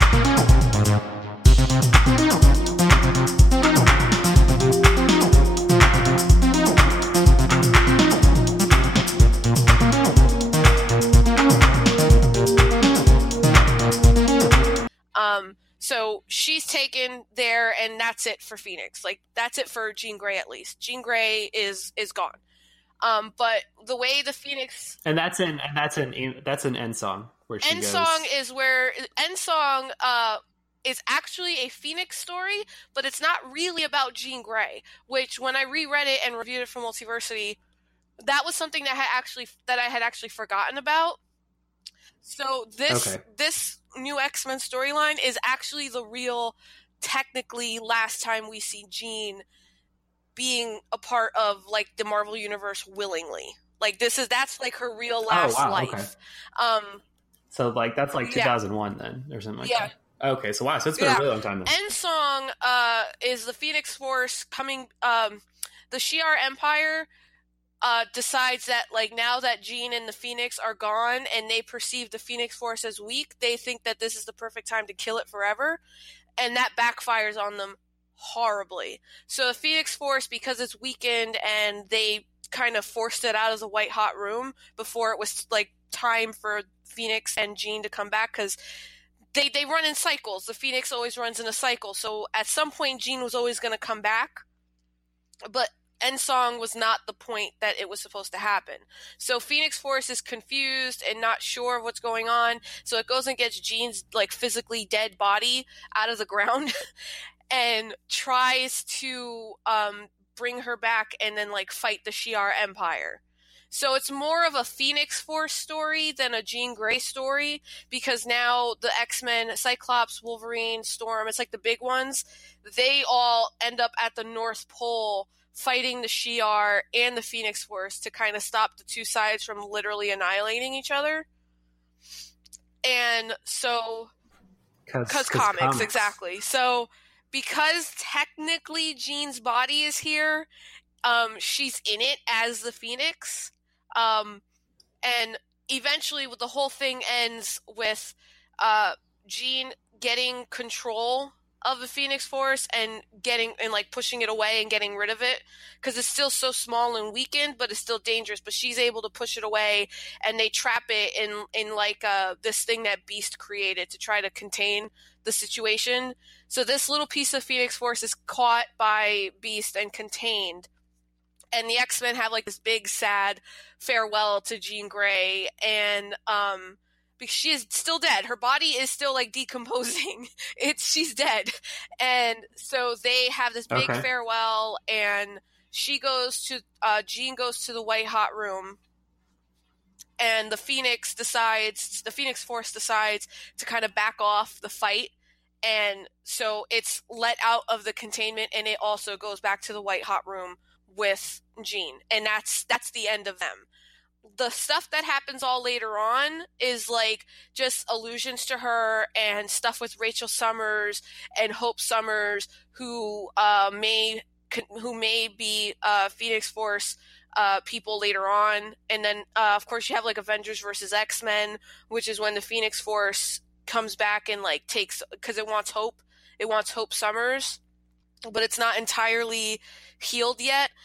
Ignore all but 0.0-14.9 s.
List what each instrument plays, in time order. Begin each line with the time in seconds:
Already playing: analog synth pad G#3 G#4
0.01 kick, clap, closed hi-hat, shaker
0.13 acid bass A#3, kick, closed hi-hat, mid tom, shaker
0.25 acid bass C#4, open hi-hat
0.37 acid bass A#2, closed hi-hat, mid tom, shaker
0.49 acid bass C3, kick, closed hi-hat, shaker
0.61 closed hi-hat, mid tom, shaker
0.73 acid bass G#2, open hi-hat
0.85 acid bass G#2, closed hi-hat, shaker
1.45 acid bass C3, analog synth pad F3 F4, kick, closed hi-hat, crash, shaker
1.58 acid bass C3, shaker
1.70 acid bass C3, open hi-hat
1.82 closed hi-hat, mid tom, shaker
1.94 kick, clap, closed hi-hat, shaker
2.06 acid bass C4, closed hi-hat, mid tom, shaker
2.18 acid bass D#4, open hi-hat
2.30 acid bass C3, closed hi-hat, shaker
2.42 acid bass C#3, kick, closed hi-hat, shaker
2.54 closed hi-hat, shaker
2.66 open hi-hat
2.79 acid bass F3, closed hi-hat, shaker
2.91 acid bass C3, kick, clap, closed hi-hat, shaker
3.03 acid bass C3, closed hi-hat, shaker
3.15 acid bass C3, open hi-hat
3.27 closed hi-hat, shaker
3.39 kick, closed hi-hat, shaker
3.51 acid bass C4, closed hi-hat, shaker
3.63 acid bass D#4, clap, open hi-hat
3.76 acid bass C3, closed hi-hat, mid tom, shaker
3.88 acid bass C#3, kick, clap, closed hi-hat, shaker
4.00 closed hi-hat, mid tom, shaker
4.12 snare, open hi-hat
4.24 acid bass F3, closed hi-hat, shaker
4.36 acid bass C3, kick, closed hi-hat, shaker
4.48 acid bass C3, closed hi-hat, mid tom, shaker
4.60 acid bass C3, vibraphone G4, open hi-hat
4.72 vibraphone G4, closed hi-hat, shaker
4.84 kick, clap, closed hi-hat, shaker
4.97 acid bass C4, closed hi-hat, shaker
5.09 acid bass D#4, snare, open hi-hat
5.21 acid bass C3, open hi-hat, shaker
5.33 acid bass C#3, kick, closed hi-hat, shaker
5.45 shaker
5.57 open hi-hat
5.69 acid bass F3, closed hi-hat, mid tom, shaker
5.81 acid bass C3, kick, clap, closed hi-hat, shaker
5.94 acid bass C3, closed hi-hat, mid tom, shaker
6.05 acid bass C3, open hi-hat
6.18 closed hi-hat, shaker
6.30 kick, closed hi-hat, shaker
6.42 acid bass C4, closed hi-hat, shaker
6.54 acid bass D#4, open hi-hat
6.66 acid bass C3, closed hi-hat, shaker
6.78 acid bass C#3, kick, clap, closed hi-hat, shaker
6.90 closed hi-hat, shaker
7.02 open hi-hat
7.14 acid bass F3, closed hi-hat, shaker
7.26 acid bass C3, kick, closed hi-hat, shaker
7.39 acid bass C3, closed hi-hat, shaker
7.51 acid bass C3, clap, open hi-hat
7.63 closed hi-hat, mid tom, shaker
7.75 kick, clap, closed hi-hat, shaker
7.87 acid bass C4, closed hi-hat, mid tom, shaker
7.99 acid bass D#4, snare, open hi-hat
8.11 acid bass C3, closed hi-hat, shaker
8.23 acid bass C#3, kick, closed hi-hat, shaker
8.35 closed hi-hat, mid tom, shaker
8.47 open hi-hat
8.60 acid bass G3, closed hi-hat, shaker
8.71 acid bass C3, kick, clap, closed hi-hat, shaker
8.84 acid bass C3, closed hi-hat, shaker
8.96 acid bass C3, snare, open hi-hat
9.07 open hi-hat, shaker
9.20 acid bass A#2, analog synth pad A#3 A#4, kick, closed hi-hat, shaker
9.33 shaker
9.44 acid bass A#2, open hi-hat
9.56 closed hi-hat, mid tom, shaker
9.68 acid bass A#2, kick, clap, closed hi-hat, shaker
9.80 acid bass A#3, closed hi-hat, mid tom, shaker
9.92 acid bass C#4, open hi-hat
10.05 acid bass A#2, closed hi-hat, shaker
10.17 acid bass C3, kick, closed hi-hat, shaker
10.29 closed hi-hat, shaker
10.41 open hi-hat
10.53 acid bass D#3, closed hi-hat, shaker
10.65 acid bass A#2, kick, clap, closed hi-hat, shaker
10.77 closed hi-hat, shaker
10.89 acid bass A#2, open hi-hat
11.01 closed hi-hat, shaker
11.13 acid bass A#2, kick, closed hi-hat, shaker
11.26 acid bass A#3, closed hi-hat, shaker
11.38 acid bass C#4, clap, open hi-hat
11.50 acid bass A#2, closed hi-hat, mid tom, shaker
11.62 acid bass C3, kick, clap, closed hi-hat, shaker
11.74 closed hi-hat, mid tom, shaker
11.86 snare, open hi-hat
11.98 acid bass D#3, closed hi-hat, shaker
12.10 acid bass A#2, kick, closed hi-hat, shaker
12.22 closed hi-hat, mid tom, shaker
12.34 acid bass A#2, vibraphone G4, open hi-hat
12.47 vibraphone G4, closed hi-hat, shaker
12.58 acid bass A#2, kick, clap, closed hi-hat, shaker
12.71 acid bass A#3, closed hi-hat, shaker
12.83 acid bass C#4, snare, open hi-hat
12.95 acid bass A#2, open hi-hat, shaker
13.07 acid bass C3, kick, closed hi-hat, shaker
13.20 shaker
13.31 open hi-hat
13.43 acid bass D#3, closed hi-hat, mid tom, shaker
13.55 acid bass A#2, kick, clap, closed hi-hat, shaker
13.67 closed hi-hat, mid tom, shaker
13.79 acid bass A#2, open hi-hat
13.92 closed hi-hat, shaker
14.03 acid bass A#2, kick, closed hi-hat, shaker
14.16 acid bass A#3, closed hi-hat, shaker
14.28 acid bass C#4, open hi-hat
14.40 acid bass A#2, closed hi-hat, shaker
14.52 acid bass C3, kick, clap, closed hi-hat, shaker
14.64 closed hi-hat, shaker
14.76 open hi-hat